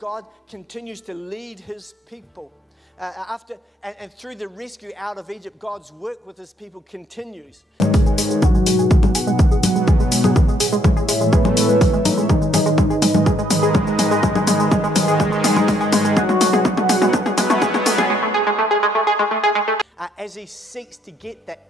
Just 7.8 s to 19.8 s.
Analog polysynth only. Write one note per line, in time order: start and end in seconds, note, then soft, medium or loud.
7.80 8.33 G#2 medium
7.80 8.33 G#3 loud
8.42 9.78 F#3 medium
8.42 9.78 F#4 loud
11.33 12.20 B3 medium
11.33 12.20 B4 loud
12.30 13.65 D#3 medium
12.30 13.65 D#4 loud
15.20 16.07 G#2 medium
15.20 16.07 G#3 loud
16.17 17.52 F#3 medium
16.17 17.52 F#4 loud